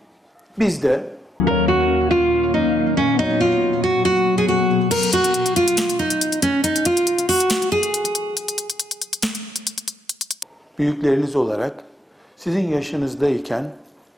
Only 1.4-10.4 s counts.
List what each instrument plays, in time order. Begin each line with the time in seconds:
Already playing: ambient pad C#4
1.43 ambient pad A#2 A#3 F5, grand piano A#3 F5
1.47 nylon-string guitar A#4, grand piano C#5
1.68 nylon-string guitar F#4
2.11 nylon-string guitar F4
2.54 nylon-string guitar D#4
2.97 nylon-string guitar C#4
3.15 grand piano F#3 B3
3.19 ambient pad B2 F#3 B3, nylon-string guitar D#4, grand piano C#5
3.40 nylon-string guitar F4
3.84 nylon-string guitar F#4
4.05 nylon-string guitar F#4
4.38 nylon-string guitar G#4
4.48 nylon-string guitar F#4
4.91 nylon-string guitar A#4, closed hi-hat, crash
5.03 closed hi-hat
5.13 nylon-string guitar F#4, closed hi-hat
5.24 closed hi-hat
5.34 closed hi-hat
5.46 closed hi-hat
5.56 nylon-string guitar F4, closed hi-hat
5.68 closed hi-hat
5.77 snare, closed hi-hat
5.90 closed hi-hat
5.99 nylon-string guitar D#4
6.10 closed hi-hat
6.21 closed hi-hat
6.32 closed hi-hat
6.42 nylon-string guitar C#4, closed hi-hat
6.64 nylon-string guitar D#4, closed hi-hat
6.76 closed hi-hat
6.85 nylon-string guitar F4, closed hi-hat
6.97 closed hi-hat
7.07 closed hi-hat
7.18 closed hi-hat
7.29 nylon-string guitar F#4, closed hi-hat, open hi-hat
7.40 closed hi-hat
7.50 snare, closed hi-hat
7.62 closed hi-hat
7.72 nylon-string guitar G#4
7.83 closed hi-hat
7.94 closed hi-hat
8.05 closed hi-hat
8.15 closed hi-hat
8.37 closed hi-hat
8.48 closed hi-hat
8.58 closed hi-hat
8.70 closed hi-hat
8.80 closed hi-hat
8.91 closed hi-hat
9.02 closed hi-hat
9.13 closed hi-hat
9.23 snare, closed hi-hat
9.35 closed hi-hat
9.56 closed hi-hat
9.67 closed hi-hat
9.78 closed hi-hat
9.88 closed hi-hat
10.09 closed hi-hat
10.21 closed hi-hat
10.31 closed hi-hat